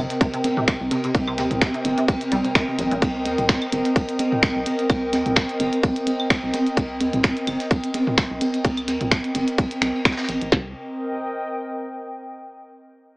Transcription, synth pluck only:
0.21 0.27 C3 loud
0.34 0.37 C3 loud
0.57 0.62 C3 loud
0.68 0.71 C3 loud
0.91 0.97 C3 loud
1.04 1.07 C3 loud
1.27 1.32 C3 loud
1.38 1.42 C3 loud
1.62 1.68 C3 loud
1.74 1.77 C3 loud
1.98 2.03 C3 loud
2.08 2.12 C3 loud
2.32 2.38 G3 loud
2.45 2.48 C3 medium
2.55 2.59 D#3 loud
2.68 2.76 C3 medium
2.79 2.82 G2 medium
2.91 2.94 A#2 loud
10.52 10.74 C3 medium

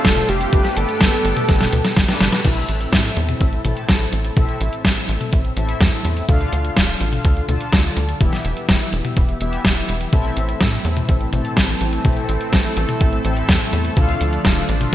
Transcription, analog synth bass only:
0.05 0.23 F1 medium
0.29 0.47 F1 medium
0.53 0.62 G1 medium
0.77 0.86 G1 loud
1.01 1.10 G1 medium
1.25 1.34 G1 loud
1.49 1.67 G1 medium
1.73 1.82 D2 medium
1.97 2.06 G1 loud
2.21 2.30 G1 medium
2.45 2.63 A1 loud
2.69 2.87 A1 medium
2.93 3.11 A2 medium
3.17 3.35 E2 loud
3.41 3.59 A1 loud
3.65 3.74 A1 medium
3.89 4.07 A1 medium
4.13 4.31 A1 medium
4.37 4.46 A1 medium
4.61 4.70 A1 medium
4.85 4.94 A1 medium
5.09 5.18 A1 loud
5.33 5.51 A1 medium
5.57 5.75 A1 medium
5.81 5.90 E2 loud
6.05 6.23 E2 medium
6.29 6.47 D2 loud
6.53 6.71 D2 medium
6.77 6.95 D1 loud
7.01 7.19 A1 loud
7.25 7.43 D2 loud
7.49 7.58 D2 medium
7.73 7.91 D2 medium
7.97 8.15 D2 medium
8.21 8.30 E1 medium
8.45 8.54 E1 loud
8.69 8.78 E1 medium
8.93 9.02 E1 loud
9.17 9.35 E1 loud
9.41 9.59 E1 medium
9.65 9.83 E1 loud
9.89 10.07 E1 medium
10.13 10.31 A1 loud
10.37 10.55 A1 medium
10.61 10.79 A2 loud
10.85 11.03 E2 loud
11.09 11.27 A1 loud
11.33 11.42 A1 medium
11.57 11.75 A1 medium
11.81 11.99 A1 medium
12.05 12.14 A1 medium
12.29 12.38 A1 loud
12.53 12.62 A1 medium
12.77 12.86 A1 loud
13.01 13.19 A1 medium
13.25 13.43 A1 medium
13.49 13.58 E2 loud
13.73 13.91 E2 medium
13.97 14.15 D2 loud
14.21 14.39 D2 medium
14.45 14.63 D1 loud
14.69 14.87 A1 loud

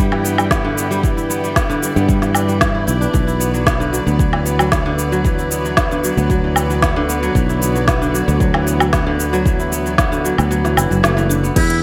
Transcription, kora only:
0.00 0.63 D3 medium
0.00 0.37 G3 medium
0.00 0.24 B3 medium
0.00 0.63 E4 medium
0.12 0.69 E3 medium
0.24 0.50 B3 medium
0.38 0.69 G3 medium
0.51 0.77 B3 loud
0.65 1.68 D3 medium
0.77 1.29 B3 medium
0.91 1.42 G3 loud
1.03 1.74 E3 medium
1.17 2.74 E4 medium
1.30 1.56 B3 medium
1.44 1.74 G3 medium
1.56 1.96 B3 medium
1.70 3.19 D3 medium
1.82 2.07 G3 medium
1.96 3.40 B3 medium
2.08 2.47 G3 medium
2.22 2.60 E3 medium
2.35 3.00 D4 medium
2.48 3.19 G3 medium
2.61 3.12 E3 medium
2.75 2.87 E4 medium
2.87 3.27 E4 medium
3.01 4.69 D4 medium
3.13 3.85 E3 medium
3.27 4.84 E4 medium
3.40 3.66 B3 medium
3.54 3.85 F#3 medium
3.66 4.06 B3 medium
3.80 4.85 D3 medium
3.93 4.18 F#3 medium
4.07 4.45 B3 medium
4.19 4.58 F#3 medium
4.33 4.90 E3 medium
4.46 4.72 B3 medium
4.59 4.90 F#3 medium
4.72 4.98 B3 loud
4.86 5.90 D3 loud
4.98 5.51 B3 medium
5.12 5.64 F#3 medium
5.25 5.95 E3 medium
5.39 6.95 E4 medium
5.51 5.77 B3 medium
5.65 5.95 F#3 medium
5.78 6.17 B3 medium
5.91 6.95 D3 medium
6.04 6.29 F#3 medium
6.18 6.56 B3 medium
6.30 6.69 F#3 medium
6.44 7.01 E3 medium
6.57 6.82 B3 medium
6.70 7.01 F#3 medium
6.83 7.09 B3 loud
6.96 8.00 D3 loud
7.09 7.61 B3 medium
7.23 7.74 F#3 medium
7.35 8.06 E3 medium
7.49 9.06 E4 medium
7.62 7.88 B3 medium
7.75 8.06 F#3 medium
7.88 8.27 B3 medium
8.02 9.05 D3 medium
8.14 8.39 F#3 medium
8.28 8.66 B3 medium
8.40 8.79 F#3 medium
8.54 9.11 E3 medium
8.67 8.93 B3 medium
8.80 9.11 F#3 medium
8.93 9.19 B3 loud
9.07 10.11 D3 loud
9.19 9.72 B3 medium
9.33 9.84 F#3 loud
9.46 10.17 E3 medium
9.60 10.77 E4 medium
9.72 9.98 B3 medium
9.86 10.17 F#3 medium
9.98 10.38 B3 loud
10.12 11.28 D3 medium
10.24 10.49 F#3 medium
10.38 11.43 B3 medium
10.51 10.89 F#3 medium
10.64 11.15 E3 medium
10.77 11.69 E4 medium
10.91 11.35 F#3 medium
11.03 11.83 A3 medium
11.17 11.35 E3 medium
11.29 11.61 D3 medium
11.43 11.82 B3 medium
11.56 11.83 E3 medium
11.70 11.83 E4 medium

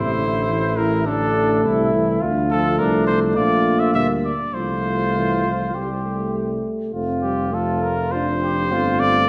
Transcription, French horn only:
0.00 1.04 A3 medium
1.06 2.20 A3 medium
2.23 3.96 A3 medium
3.94 4.33 A#3 medium
4.55 5.71 A3 medium
5.75 6.62 G3 medium
6.94 7.54 C4 medium
7.52 8.12 A3 medium
8.13 8.74 D4 medium
8.72 9.29 C4 medium

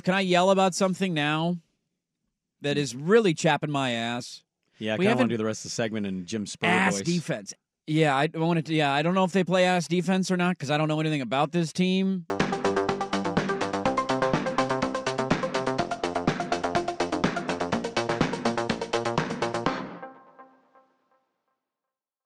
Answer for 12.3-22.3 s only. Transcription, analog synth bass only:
12.40 12.61 G1 medium
12.64 12.75 G2 medium
12.77 12.87 G2 loud
12.89 13.09 G1 medium
13.13 13.23 G2 medium
13.25 13.35 G2 medium
13.37 13.47 G1 loud
13.61 13.71 G2 loud
13.73 13.83 G2 medium
13.86 14.06 C2 loud
14.10 14.20 C3 medium
14.22 14.32 C3 medium
14.34 14.54 C2 medium
14.58 14.68 C3 medium
14.70 14.80 C3 loud
14.82 15.03 C2 medium
15.06 15.17 C3 medium
15.19 15.29 C3 medium
15.32 15.41 C2 medium
15.55 15.65 C3 loud
15.67 15.77 C3 medium
15.79 15.99 F1 loud
16.03 16.13 F2 medium
16.15 16.25 F2 medium
16.28 16.48 F1 medium
16.52 16.62 F2 medium
16.64 16.74 F2 loud
16.75 16.96 F1 medium
17.00 17.10 F2 medium
17.12 17.22 F2 medium
17.24 17.34 F1 loud
17.49 17.59 F2 loud
17.61 17.71 F2 loud
17.73 17.93 A#1 loud
17.97 18.07 A#2 medium
18.09 18.19 A#2 medium
18.21 18.41 A#1 medium
18.45 18.55 A#2 medium
18.57 18.67 A#2 loud
18.70 18.90 A#1 medium
18.93 19.04 A#2 loud
19.05 19.16 A#2 loud
19.18 19.28 A#1 loud
19.42 19.52 A#2 loud
19.54 19.64 A#2 medium
19.66 19.89 C2 loud

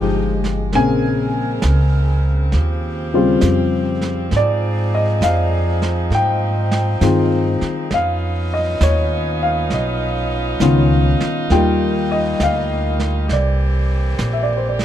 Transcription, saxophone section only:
0.00 0.56 F3 medium
0.00 2.49 G#3 medium
0.00 0.56 D#4 medium
0.00 0.56 G4 medium
0.73 4.28 C#3 medium
0.73 7.87 C4 medium
0.73 2.50 A#4 medium
2.54 7.88 F3 medium
2.54 4.31 G4 medium
4.32 7.88 D#4 medium
4.32 6.09 G#4 medium
6.14 7.90 G5 medium
7.90 11.34 B3 medium
7.90 11.34 C#4 medium
7.90 13.26 D#4 medium
7.90 13.26 F4 medium
11.51 13.29 G3 medium
11.51 13.27 A#3 medium
13.28 14.85 E3 medium
13.28 14.85 A#3 medium
13.28 14.85 C4 medium
13.28 14.85 G4 medium

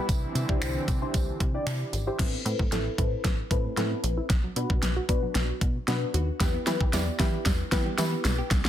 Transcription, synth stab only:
0.49 0.88 D4 loud
0.49 0.88 E4 medium
0.49 0.88 G4 medium
0.49 0.88 C5 loud
1.02 1.40 D4 medium
1.02 1.41 E4 medium
1.02 1.41 G4 medium
1.02 1.41 C5 loud
1.54 1.93 D4 medium
1.54 1.93 E4 medium
1.54 1.93 G4 medium
1.54 1.93 D5 loud
2.07 2.19 D4 medium
2.07 2.18 E4 medium
2.07 2.19 G4 medium
2.07 2.19 C5 loud
2.19 2.39 C4 medium
2.19 2.39 E4 medium
2.45 2.66 C4 medium
2.45 2.66 E4 medium
2.45 2.66 A4 medium
2.45 2.66 B4 loud
2.72 2.92 C4 medium
2.72 2.92 E4 medium
2.72 2.92 A4 medium
2.72 2.92 B4 loud
2.98 3.39 C4 loud
2.98 3.39 E4 medium
2.98 3.39 A4 medium
2.98 3.39 B4 loud
3.51 3.71 C4 loud
3.51 3.71 E4 medium
3.51 3.71 A4 medium
3.51 3.71 B4 loud
3.77 4.30 C4 medium
3.77 4.30 E4 medium
3.77 4.30 A4 medium
3.77 4.30 B4 loud
4.56 4.96 B3 medium
4.56 4.97 D4 medium
4.56 4.97 F#4 medium
4.56 4.97 B4 loud
5.09 5.68 B3 medium
5.09 5.69 D4 medium
5.09 5.69 F#4 medium
5.09 5.69 B4 loud
5.88 6.28 B3 loud
5.88 6.28 D4 medium
5.88 6.28 F#4 medium
5.88 6.28 B4 loud
6.40 6.61 B3 medium
6.40 6.61 E4 medium
6.40 6.61 G4 medium
6.40 6.61 B4 medium
6.67 6.87 B3 loud
6.67 6.87 E4 medium
6.67 6.87 G4 medium
6.67 6.87 B4 loud
6.93 7.13 B3 loud
6.93 7.13 E4 medium
6.93 7.13 G4 medium
6.93 7.13 D5 loud
7.19 7.60 B3 loud
7.19 7.60 E4 loud
7.19 7.60 G4 medium
7.19 7.60 B4 loud
7.72 7.92 B3 loud
7.72 7.92 E4 medium
7.72 7.92 G4 medium
7.72 7.92 B4 loud
7.98 8.51 B3 medium
7.98 8.51 E4 medium
7.98 8.51 G4 medium
7.98 8.51 B4 loud

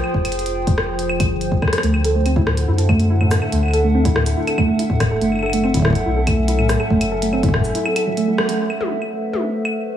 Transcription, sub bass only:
0.14 1.21 F1 loud
1.20 1.29 C2 medium
1.31 1.60 G1 medium
1.83 2.65 D2 loud
2.68 3.39 F#2 medium
3.52 4.34 D2 loud
5.00 5.18 D1 medium
5.21 6.03 F#1 loud
6.06 6.77 B1 loud
6.90 7.72 F#1 loud

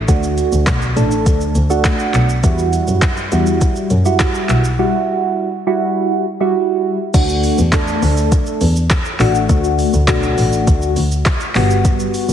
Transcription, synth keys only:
0.08 0.77 A3 medium
0.08 0.77 D4 medium
0.08 0.77 F#4 medium
0.96 1.54 A3 medium
0.96 1.54 D4 medium
0.96 1.54 A4 loud
1.70 2.27 A3 medium
1.70 2.28 D4 medium
1.70 2.28 F#4 loud
2.43 3.12 G3 medium
2.43 3.13 E4 medium
2.43 3.13 F#4 medium
3.32 3.89 G3 medium
3.32 3.89 E4 medium
3.32 3.89 F#4 loud
4.05 4.63 G3 medium
4.05 4.63 E4 medium
4.05 4.63 F#4 loud
4.79 5.48 G3 medium
4.79 5.48 E4 medium
4.79 5.48 F#4 loud
5.67 6.24 G3 medium
5.67 6.25 E4 medium
5.67 6.25 F#4 loud
6.40 6.98 G3 medium
6.40 6.98 E4 medium
6.40 6.98 F#4 loud
7.14 7.60 A3 medium
7.14 7.60 D4 medium
7.14 7.60 F#4 loud
7.72 8.65 A3 loud
7.72 8.65 D4 medium
7.72 8.65 A4 loud
9.20 9.43 A3 loud
9.20 9.43 D4 medium
9.20 9.43 F#4 loud
9.49 9.95 A3 medium
9.49 9.95 D4 medium
9.49 9.96 F#4 loud
10.08 11.00 A3 medium
10.08 11.00 D4 medium
10.08 11.00 F#4 loud
11.55 12.26 G3 medium
11.55 12.26 B3 medium
11.55 12.26 F#4 loud

